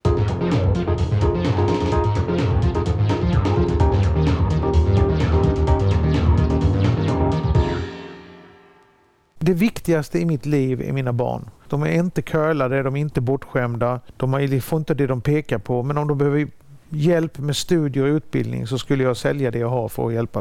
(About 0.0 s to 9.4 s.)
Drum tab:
CC |--------------------------------|--------------------------------|--------------------------------|--------------------------------|
HH |x---x---x---x---o---x---x---xxxx|x-x-x---x---x-x-x---x---x-x---x-|x---x---x---x---o---x---x---x-x-|x-x-x---x---x-x-o---x---x---x---|
SD |--o-----o---------------o-o-oooo|----o---o-----------o-----o-----|--o-----o---------------o-o-----|----o---o-----------o-------o---|
BD |o---------o---------o-----------|o---------o-o---------o-o---o-o-|o---------o---------o-------o---|o---------o-o-----------------o-|

CC |x-------------------------------|
HH |--------------------------------|
SD |--------------------------------|
BD |o-------------------------------|